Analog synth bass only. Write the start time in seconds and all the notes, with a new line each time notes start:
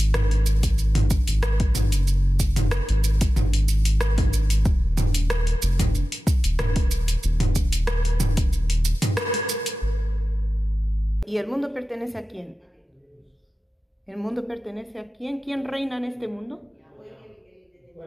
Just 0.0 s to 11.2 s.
Already playing: G#1
1.28 G#1
1.92 F#1
2.89 G#1
3.36 G#1
4.65 D#1
5.63 F1
6.44 D#1
7.24 D#1
9.81 G#1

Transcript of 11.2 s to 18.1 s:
¿Y el mundo pertenece a quién? ¿El mundo pertenece a quién? ¿Quién reina en este mundo?